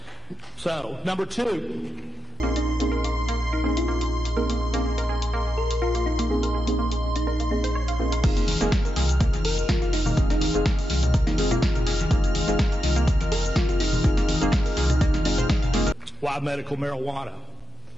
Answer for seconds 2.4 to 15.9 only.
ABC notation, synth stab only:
X:1
M:4/4
L:1/16
Q:"Swing 16ths" 1/4=124
K:Fphr
V:1 name="Synth stab"
[B,CDEA]3 [B,CDEA]6- [B,CDEA] [B,CDEA]6 | [B,CDEA]3 [B,CDEA]12- [B,CDEA] | [B,CDEA]3 [B,CDEA]6- [B,CDEA] [B,CDEA]4 [B,CDEA] z | [A,CEFA]3 [A,CEFA]12- [A,CEFA] |
[A,CEFA]3 [A,CEFA]6- [A,CEFA] [A,CEFA]6 | [A,CEFA]3 [A,CEFA]12- [A,CEFA] | [A,CEFA]3 [A,CEFA]6- [A,CEFA] [A,CEFA]4 [A,CEFA] z |]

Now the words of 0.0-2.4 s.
So, number two,